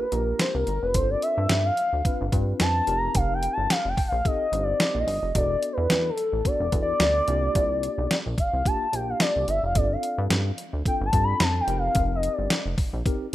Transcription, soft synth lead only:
0, 0, Header, 1, 2, 480
1, 0, Start_track
1, 0, Tempo, 550459
1, 827, Time_signature, 4, 2, 24, 8
1, 11639, End_track
2, 0, Start_track
2, 0, Title_t, "Soft synth lead"
2, 0, Program_c, 0, 80
2, 3, Note_on_c, 0, 71, 84
2, 108, Note_on_c, 0, 70, 87
2, 121, Note_off_c, 0, 71, 0
2, 347, Note_on_c, 0, 72, 87
2, 360, Note_off_c, 0, 70, 0
2, 472, Note_off_c, 0, 72, 0
2, 478, Note_on_c, 0, 70, 88
2, 721, Note_on_c, 0, 71, 94
2, 734, Note_off_c, 0, 70, 0
2, 827, Note_on_c, 0, 72, 96
2, 840, Note_off_c, 0, 71, 0
2, 955, Note_off_c, 0, 72, 0
2, 960, Note_on_c, 0, 74, 102
2, 1068, Note_on_c, 0, 76, 111
2, 1082, Note_off_c, 0, 74, 0
2, 1438, Note_off_c, 0, 76, 0
2, 1443, Note_on_c, 0, 77, 102
2, 1889, Note_off_c, 0, 77, 0
2, 2276, Note_on_c, 0, 81, 103
2, 2592, Note_on_c, 0, 82, 102
2, 2605, Note_off_c, 0, 81, 0
2, 2753, Note_on_c, 0, 77, 99
2, 2766, Note_off_c, 0, 82, 0
2, 2906, Note_off_c, 0, 77, 0
2, 2912, Note_on_c, 0, 79, 113
2, 3078, Note_on_c, 0, 81, 103
2, 3091, Note_off_c, 0, 79, 0
2, 3232, Note_on_c, 0, 77, 105
2, 3245, Note_off_c, 0, 81, 0
2, 3385, Note_off_c, 0, 77, 0
2, 3390, Note_on_c, 0, 79, 100
2, 3537, Note_off_c, 0, 79, 0
2, 3556, Note_on_c, 0, 77, 94
2, 3718, Note_on_c, 0, 75, 108
2, 3731, Note_off_c, 0, 77, 0
2, 4036, Note_on_c, 0, 74, 97
2, 4049, Note_off_c, 0, 75, 0
2, 4354, Note_on_c, 0, 75, 99
2, 4367, Note_off_c, 0, 74, 0
2, 4671, Note_off_c, 0, 75, 0
2, 4676, Note_on_c, 0, 74, 100
2, 4970, Note_off_c, 0, 74, 0
2, 4993, Note_on_c, 0, 71, 97
2, 5315, Note_on_c, 0, 69, 90
2, 5328, Note_off_c, 0, 71, 0
2, 5635, Note_on_c, 0, 74, 103
2, 5648, Note_off_c, 0, 69, 0
2, 5946, Note_off_c, 0, 74, 0
2, 5951, Note_on_c, 0, 74, 100
2, 7114, Note_off_c, 0, 74, 0
2, 7316, Note_on_c, 0, 77, 91
2, 7558, Note_on_c, 0, 81, 105
2, 7571, Note_off_c, 0, 77, 0
2, 7800, Note_on_c, 0, 79, 90
2, 7813, Note_off_c, 0, 81, 0
2, 7932, Note_on_c, 0, 77, 92
2, 7945, Note_off_c, 0, 79, 0
2, 8026, Note_off_c, 0, 77, 0
2, 8032, Note_on_c, 0, 74, 91
2, 8253, Note_off_c, 0, 74, 0
2, 8278, Note_on_c, 0, 76, 90
2, 8398, Note_off_c, 0, 76, 0
2, 8412, Note_on_c, 0, 77, 93
2, 8515, Note_on_c, 0, 74, 90
2, 8528, Note_off_c, 0, 77, 0
2, 8657, Note_on_c, 0, 77, 81
2, 8670, Note_off_c, 0, 74, 0
2, 8889, Note_off_c, 0, 77, 0
2, 9482, Note_on_c, 0, 79, 97
2, 9551, Note_off_c, 0, 79, 0
2, 9642, Note_on_c, 0, 81, 103
2, 9800, Note_on_c, 0, 83, 105
2, 9813, Note_off_c, 0, 81, 0
2, 9963, Note_on_c, 0, 81, 101
2, 9976, Note_off_c, 0, 83, 0
2, 10115, Note_off_c, 0, 81, 0
2, 10119, Note_on_c, 0, 79, 91
2, 10262, Note_off_c, 0, 79, 0
2, 10277, Note_on_c, 0, 77, 97
2, 10570, Note_off_c, 0, 77, 0
2, 10597, Note_on_c, 0, 75, 90
2, 10753, Note_on_c, 0, 74, 78
2, 10766, Note_off_c, 0, 75, 0
2, 10990, Note_off_c, 0, 74, 0
2, 11639, End_track
0, 0, End_of_file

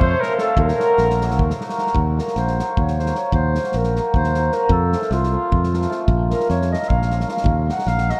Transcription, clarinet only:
0, 0, Header, 1, 2, 480
1, 0, Start_track
1, 0, Tempo, 393959
1, 690, Time_signature, 7, 3, 24, 8
1, 9979, End_track
2, 0, Start_track
2, 0, Title_t, "Clarinet"
2, 0, Program_c, 0, 71
2, 12, Note_on_c, 0, 72, 92
2, 280, Note_on_c, 0, 70, 81
2, 299, Note_off_c, 0, 72, 0
2, 472, Note_off_c, 0, 70, 0
2, 480, Note_on_c, 0, 69, 83
2, 676, Note_off_c, 0, 69, 0
2, 724, Note_on_c, 0, 70, 92
2, 1908, Note_off_c, 0, 70, 0
2, 2670, Note_on_c, 0, 70, 65
2, 2864, Note_off_c, 0, 70, 0
2, 2890, Note_on_c, 0, 72, 72
2, 3415, Note_on_c, 0, 73, 68
2, 3433, Note_off_c, 0, 72, 0
2, 3642, Note_on_c, 0, 72, 68
2, 3660, Note_off_c, 0, 73, 0
2, 3855, Note_on_c, 0, 73, 71
2, 3873, Note_off_c, 0, 72, 0
2, 4057, Note_off_c, 0, 73, 0
2, 4068, Note_on_c, 0, 72, 82
2, 4589, Note_on_c, 0, 70, 79
2, 4607, Note_off_c, 0, 72, 0
2, 5051, Note_off_c, 0, 70, 0
2, 5058, Note_on_c, 0, 72, 87
2, 5526, Note_on_c, 0, 70, 77
2, 5545, Note_off_c, 0, 72, 0
2, 5745, Note_on_c, 0, 69, 90
2, 5763, Note_off_c, 0, 70, 0
2, 6247, Note_on_c, 0, 65, 81
2, 6265, Note_off_c, 0, 69, 0
2, 7420, Note_off_c, 0, 65, 0
2, 7686, Note_on_c, 0, 70, 91
2, 7894, Note_off_c, 0, 70, 0
2, 7915, Note_on_c, 0, 73, 78
2, 8174, Note_off_c, 0, 73, 0
2, 8187, Note_on_c, 0, 75, 83
2, 8385, Note_on_c, 0, 77, 81
2, 8403, Note_off_c, 0, 75, 0
2, 8865, Note_off_c, 0, 77, 0
2, 9399, Note_on_c, 0, 78, 79
2, 9595, Note_on_c, 0, 77, 92
2, 9614, Note_off_c, 0, 78, 0
2, 9872, Note_on_c, 0, 75, 78
2, 9890, Note_off_c, 0, 77, 0
2, 9979, Note_off_c, 0, 75, 0
2, 9979, End_track
0, 0, End_of_file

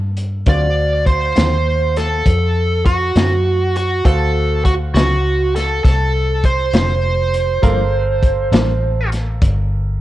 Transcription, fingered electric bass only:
0, 0, Header, 1, 2, 480
1, 0, Start_track
1, 0, Tempo, 596421
1, 381, Time_signature, 12, 3, 24, 8
1, 8055, End_track
2, 0, Start_track
2, 0, Title_t, "Fingered electric bass"
2, 0, Program_c, 0, 33
2, 0, Note_on_c, 0, 43, 79
2, 361, Note_off_c, 0, 43, 0
2, 377, Note_on_c, 0, 38, 83
2, 1078, Note_off_c, 0, 38, 0
2, 1106, Note_on_c, 0, 39, 89
2, 1803, Note_off_c, 0, 39, 0
2, 1823, Note_on_c, 0, 41, 78
2, 2521, Note_off_c, 0, 41, 0
2, 2540, Note_on_c, 0, 42, 81
2, 3239, Note_off_c, 0, 42, 0
2, 3263, Note_on_c, 0, 38, 88
2, 3961, Note_off_c, 0, 38, 0
2, 3976, Note_on_c, 0, 37, 83
2, 4678, Note_off_c, 0, 37, 0
2, 4705, Note_on_c, 0, 36, 74
2, 5403, Note_off_c, 0, 36, 0
2, 5419, Note_on_c, 0, 29, 89
2, 6120, Note_off_c, 0, 29, 0
2, 6138, Note_on_c, 0, 31, 84
2, 6840, Note_off_c, 0, 31, 0
2, 6855, Note_on_c, 0, 33, 83
2, 7558, Note_off_c, 0, 33, 0
2, 7583, Note_on_c, 0, 31, 79
2, 8055, Note_off_c, 0, 31, 0
2, 8055, End_track
0, 0, End_of_file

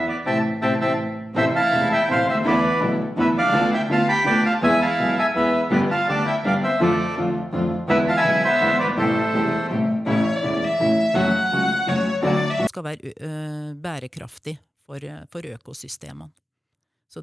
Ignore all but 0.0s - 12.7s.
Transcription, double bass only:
0, 0, Header, 1, 2, 480
1, 0, Start_track
1, 0, Key_signature, 0, "minor"
1, 0, Tempo, 362757
1, 343, Time_signature, 3, 2, 24, 8
1, 16766, End_track
2, 0, Start_track
2, 0, Title_t, "Double bass"
2, 0, Program_c, 0, 43
2, 330, Note_on_c, 0, 33, 67
2, 516, Note_off_c, 0, 33, 0
2, 813, Note_on_c, 0, 33, 73
2, 999, Note_off_c, 0, 33, 0
2, 1051, Note_on_c, 0, 33, 70
2, 1240, Note_off_c, 0, 33, 0
2, 1793, Note_on_c, 0, 33, 72
2, 1998, Note_off_c, 0, 33, 0
2, 2267, Note_on_c, 0, 28, 59
2, 2476, Note_off_c, 0, 28, 0
2, 2761, Note_on_c, 0, 33, 58
2, 2964, Note_off_c, 0, 33, 0
2, 2998, Note_on_c, 0, 38, 54
2, 3237, Note_off_c, 0, 38, 0
2, 3245, Note_on_c, 0, 40, 77
2, 3447, Note_off_c, 0, 40, 0
2, 3723, Note_on_c, 0, 35, 63
2, 3926, Note_off_c, 0, 35, 0
2, 4196, Note_on_c, 0, 40, 67
2, 4401, Note_off_c, 0, 40, 0
2, 4439, Note_on_c, 0, 36, 56
2, 4663, Note_off_c, 0, 36, 0
2, 4671, Note_on_c, 0, 38, 81
2, 4878, Note_off_c, 0, 38, 0
2, 5143, Note_on_c, 0, 38, 65
2, 5353, Note_off_c, 0, 38, 0
2, 5634, Note_on_c, 0, 38, 63
2, 5838, Note_off_c, 0, 38, 0
2, 6118, Note_on_c, 0, 40, 77
2, 6321, Note_off_c, 0, 40, 0
2, 6599, Note_on_c, 0, 35, 61
2, 6801, Note_off_c, 0, 35, 0
2, 7083, Note_on_c, 0, 40, 61
2, 7285, Note_off_c, 0, 40, 0
2, 7557, Note_on_c, 0, 31, 82
2, 7763, Note_off_c, 0, 31, 0
2, 8043, Note_on_c, 0, 38, 62
2, 8248, Note_off_c, 0, 38, 0
2, 8523, Note_on_c, 0, 31, 66
2, 8727, Note_off_c, 0, 31, 0
2, 9006, Note_on_c, 0, 41, 82
2, 9208, Note_off_c, 0, 41, 0
2, 9474, Note_on_c, 0, 41, 61
2, 9681, Note_off_c, 0, 41, 0
2, 9953, Note_on_c, 0, 41, 69
2, 10158, Note_off_c, 0, 41, 0
2, 10429, Note_on_c, 0, 40, 82
2, 10635, Note_off_c, 0, 40, 0
2, 10902, Note_on_c, 0, 35, 62
2, 11110, Note_off_c, 0, 35, 0
2, 11388, Note_on_c, 0, 40, 64
2, 11593, Note_off_c, 0, 40, 0
2, 11620, Note_on_c, 0, 31, 57
2, 11862, Note_off_c, 0, 31, 0
2, 11870, Note_on_c, 0, 33, 83
2, 12073, Note_off_c, 0, 33, 0
2, 12351, Note_on_c, 0, 28, 59
2, 12554, Note_off_c, 0, 28, 0
2, 12839, Note_on_c, 0, 33, 61
2, 13041, Note_off_c, 0, 33, 0
2, 13330, Note_on_c, 0, 33, 78
2, 13526, Note_off_c, 0, 33, 0
2, 13806, Note_on_c, 0, 28, 58
2, 14004, Note_off_c, 0, 28, 0
2, 14277, Note_on_c, 0, 33, 58
2, 14480, Note_off_c, 0, 33, 0
2, 14750, Note_on_c, 0, 30, 76
2, 14955, Note_off_c, 0, 30, 0
2, 15242, Note_on_c, 0, 37, 60
2, 15439, Note_off_c, 0, 37, 0
2, 15718, Note_on_c, 0, 30, 58
2, 15914, Note_off_c, 0, 30, 0
2, 16188, Note_on_c, 0, 38, 78
2, 16388, Note_off_c, 0, 38, 0
2, 16663, Note_on_c, 0, 33, 61
2, 16766, Note_off_c, 0, 33, 0
2, 16766, End_track
0, 0, End_of_file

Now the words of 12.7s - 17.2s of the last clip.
skal være bærekraftig for, økosystemene. Så